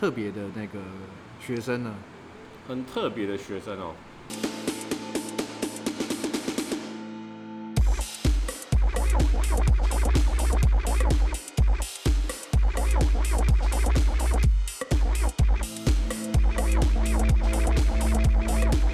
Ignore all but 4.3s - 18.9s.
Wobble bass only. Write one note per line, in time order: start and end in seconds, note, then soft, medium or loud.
7.77 7.99 A1 loud
8.72 8.95 A1 loud
8.96 9.31 A1 loud
9.34 9.55 A1 loud
9.57 10.03 A1 loud
10.05 10.51 A#1 loud
10.53 10.61 A1 loud
10.63 10.85 A1 medium
10.87 11.09 A1 medium
11.10 11.33 A1 loud
11.58 11.80 A1 loud
12.53 12.75 A1 medium
12.77 13.12 A1 loud
13.15 13.36 A1 loud
13.38 13.84 A1 loud
13.86 14.31 A#1 loud
14.34 14.42 A1 medium
14.91 15.03 A1 loud
15.05 15.27 A1 loud
15.39 15.61 A1 loud
16.34 16.56 A1 loud
16.58 16.93 A1 loud
16.95 17.17 A1 loud
17.19 17.65 A1 loud
17.67 18.12 A#1 loud
18.15 18.23 A1 loud
18.25 18.47 A1 loud
18.49 18.71 A1 loud
18.72 18.94 A1 loud